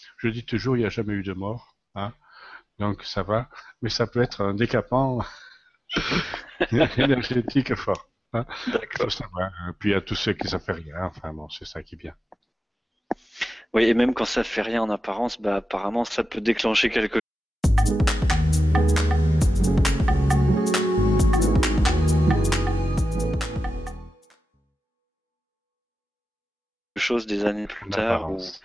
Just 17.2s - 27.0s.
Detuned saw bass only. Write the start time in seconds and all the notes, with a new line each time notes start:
17.64 G#1
18.30 D#2
19.42 F#1
20.08 C#2
20.30 C#2
20.97 G#1
21.86 D#2
22.31 F#1
22.98 A1
23.64 E1
24.53 C#2